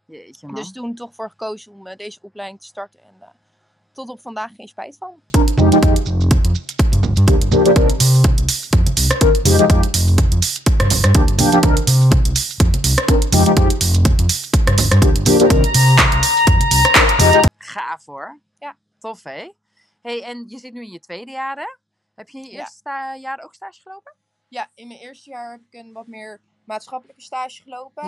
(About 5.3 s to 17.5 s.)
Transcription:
5.34 analog polysynth D#3 C4 D4 A#4, kick, closed hi-hat, maracas
5.48 closed hi-hat
5.58 fingered electric bass F2, analog polysynth F3 G#3 D#4 G4, high conga, maracas
5.71 analog polysynth F3 G#3 D#4 G4, closed hi-hat, maracas
5.82 fingered electric bass F2, analog polysynth F3 G#3 D#4 G4, kick, closed hi-hat, maracas
5.96 closed hi-hat
6.06 fingered electric bass F1, maracas
6.21 maracas
6.31 kick, closed hi-hat, high conga, maracas
6.44 fingered electric bass F2, closed hi-hat
6.55 maracas
6.69 closed hi-hat, maracas
6.79 kick, closed hi-hat, maracas
6.92 fingered electric bass G2, closed hi-hat, high conga
7.03 fingered electric bass G1, low conga, maracas
7.16 fingered electric bass G2, closed hi-hat, maracas
7.27 fingered electric bass D2, analog polysynth F3 A#3 D4 G4, kick, closed hi-hat, maracas
7.41 fingered electric bass G1, closed hi-hat
7.51 analog polysynth F3 A#3 D4 G4, high conga, low conga, maracas
7.65 analog polysynth F3 A#3 D4 G4, closed hi-hat, maracas
7.76 fingered electric bass C2, analog polysynth D#3 C4 D4 A#4, kick, closed hi-hat, maracas
7.90 closed hi-hat
8.00 fingered electric bass C3, open hi-hat, maracas
8.15 maracas
8.24 kick, closed hi-hat, high conga, maracas
8.38 fingered electric bass C2, closed hi-hat
8.49 open hi-hat, maracas
8.63 maracas
8.73 fingered electric bass F2, kick, closed hi-hat, low conga, maracas
8.86 closed hi-hat, high conga
8.97 fingered electric bass C2, open hi-hat, maracas
9.10 cross-stick, closed hi-hat, maracas
9.21 analog polysynth D#3 C4 D4 A#4, kick, closed hi-hat, maracas
9.35 closed hi-hat
9.45 fingered electric bass F2, analog polysynth F3 G#3 D#4 G4, open hi-hat, high conga, maracas
9.59 analog polysynth F3 G#3 D#4 G4, closed hi-hat, maracas
9.69 fingered electric bass F2, analog polysynth F3 G#3 D#4 G4, kick, closed hi-hat, maracas
9.83 closed hi-hat
9.94 fingered electric bass F1, open hi-hat, maracas
10.08 maracas
10.18 kick, closed hi-hat, high conga, maracas
10.31 fingered electric bass F2, closed hi-hat
10.42 open hi-hat, maracas
10.56 closed hi-hat, maracas
10.66 kick, closed hi-hat, maracas
10.80 fingered electric bass G2, cross-stick, closed hi-hat, high conga
10.90 fingered electric bass G1, open hi-hat, low conga, maracas
11.04 fingered electric bass G2, cross-stick, closed hi-hat, maracas
11.14 fingered electric bass D2, analog polysynth F3 A#3 D4 G4, kick, closed hi-hat, maracas
11.28 fingered electric bass G1, closed hi-hat
11.38 analog polysynth F3 A#3 D4 G4, open hi-hat, high conga, low conga, maracas
11.52 analog polysynth F3 A#3 D4 G4, closed hi-hat, maracas
11.63 fingered electric bass C2, analog polysynth D#3 C4 D4 A#4, kick, closed hi-hat, maracas
11.77 closed hi-hat
11.87 fingered electric bass C3, open hi-hat, maracas
12.01 maracas
12.11 kick, closed hi-hat, high conga, maracas
12.25 fingered electric bass C2, closed hi-hat
12.35 open hi-hat, maracas
12.50 maracas
12.60 fingered electric bass F2, kick, closed hi-hat, low conga, maracas
12.74 closed hi-hat, high conga
12.84 fingered electric bass C2, open hi-hat, maracas
12.97 cross-stick, closed hi-hat, maracas
13.08 analog polysynth D#3 C4 D4 A#4, kick, closed hi-hat, maracas
13.22 closed hi-hat
13.32 fingered electric bass F2, analog polysynth F3 G#3 D#4 G4, open hi-hat, high conga, maracas
13.46 analog polysynth F3 G#3 D#4 G4, closed hi-hat, maracas
13.56 fingered electric bass F2, analog polysynth F3 G#3 D#4 G4, kick, closed hi-hat, maracas
13.70 closed hi-hat
13.81 fingered electric bass F1, open hi-hat, maracas
13.94 closed hi-hat, maracas
14.05 kick, closed hi-hat, high conga, maracas
14.19 fingered electric bass F2, closed hi-hat
14.29 open hi-hat, maracas
14.43 maracas
14.53 kick, closed hi-hat, maracas
14.67 fingered electric bass G2, cross-stick, closed hi-hat, high conga
14.78 fingered electric bass G1, open hi-hat, low conga, maracas
14.91 fingered electric bass G2, cross-stick, closed hi-hat, maracas
15.02 fingered electric bass D2, analog polysynth F3 A#3 D4 G4, kick, closed hi-hat, maracas
15.16 fingered electric bass G1, closed hi-hat
15.26 analog polysynth F3 A#3 D4 G4, open hi-hat, high conga, low conga, maracas
15.39 analog polysynth F3 A#3 D4 G4, closed hi-hat, maracas
15.50 fingered electric bass C2, analog polysynth D#3 C4 D4 A#4, violin section A#5, kick, closed hi-hat, maracas
15.64 closed hi-hat
15.74 fingered electric bass C3, open hi-hat, maracas
15.88 maracas
15.98 kick, clap, closed hi-hat, high conga, maracas
16.12 fingered electric bass C2, closed hi-hat
16.23 open hi-hat, maracas
16.37 maracas
16.46 fingered electric bass F2, kick, closed hi-hat, low conga, maracas
16.60 closed hi-hat, high conga
16.71 fingered electric bass C2, open hi-hat, maracas
16.85 cross-stick, closed hi-hat, maracas
16.95 analog polysynth D#3 C4 D4 A#4, kick, clap, closed hi-hat
17.09 closed hi-hat
17.19 fingered electric bass F2, analog polysynth F3 G#3 D#4 G4, open hi-hat, high conga, maracas
17.33 analog polysynth F3 G#3 D#4 G4, closed hi-hat, maracas
17.43 fingered electric bass F2, analog polysynth F3 G#3 D#4 G4, kick, closed hi-hat, maracas

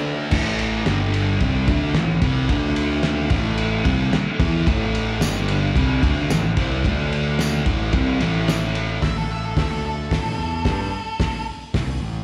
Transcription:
Already playing: picked electric bass D3, distorted electric guitar D3 A3 D4
0.31 picked electric bass A1, distorted electric guitar A2 E3 A3, kick, crash
0.59 ride
0.86 picked electric bass G1, distorted electric guitar G2 D3 G3, snare, ride
1.14 ride
1.40 picked electric bass C2, distorted electric guitar C3 G3 C4, kick, ride
1.68 picked electric bass D2, distorted electric guitar D3 A3 D4, kick, ride
1.94 picked electric bass A1, distorted electric guitar A2 E3, snare, ride
2.22 picked electric bass C2, distorted electric guitar C3 G3 C4, kick, ride
2.49 picked electric bass D2, distorted electric guitar D3 A3 D4, kick, ride
2.76 ride
3.03 snare, ride
3.30 picked electric bass A1, distorted electric guitar A2 E3 A3, kick, ride
3.58 ride
3.85 picked electric bass C2, distorted electric guitar C3 G3 C4, kick, ride
4.12 muted distorted electric guitar stroke, muted picked electric bass stroke, snare, ride
4.39 picked electric bass E2, distorted electric guitar E3 B3 E4, kick, ride
4.67 picked electric bass A1, distorted electric guitar A2 E3 A3, kick, ride
4.95 ride
5.20 picked electric bass G1, distorted electric guitar G2 D3 G3, snare, ride, tambourine
5.48 ride
5.76 picked electric bass C2, distorted electric guitar C3 G3 C4, kick, ride
6.02 picked electric bass D2, distorted electric guitar D3 A3 D4, kick, ride
6.30 picked electric bass A1, distorted electric guitar A2 E3, snare, ride, tambourine
6.57 picked electric bass C2, distorted electric guitar C3 G3 C4, kick, ride
6.84 picked electric bass D2, distorted electric guitar D3 A3 D4, kick, ride
7.13 ride
7.39 snare, ride, tambourine
7.66 picked electric bass A1, distorted electric guitar A2 E3 A3, kick, ride
7.93 picked electric bass C2, distorted electric guitar C3 G3 C4, kick, ride
8.20 picked electric bass A1, distorted electric guitar A2 E3 A3, ride
8.48 snare, ride, tambourine
8.75 ride
9.02 picked electric bass A1, lead electric guitar E5, kick, snare, open hi-hat
9.18 lead electric guitar A4
9.31 lead electric guitar E5
9.45 lead electric guitar A4
9.56 picked electric bass D2, lead electric guitar E5, kick, snare, open hi-hat
9.70 lead electric guitar A4
9.86 lead electric guitar A4
10.11 picked electric bass A1, kick, snare, open hi-hat
10.38 picked electric bass E2
10.65 picked electric bass G2, kick, snare, open hi-hat
11.20 kick, snare, open hi-hat
11.74 picked electric bass C2, kick, snare, open hi-hat
12.01 picked electric bass A1

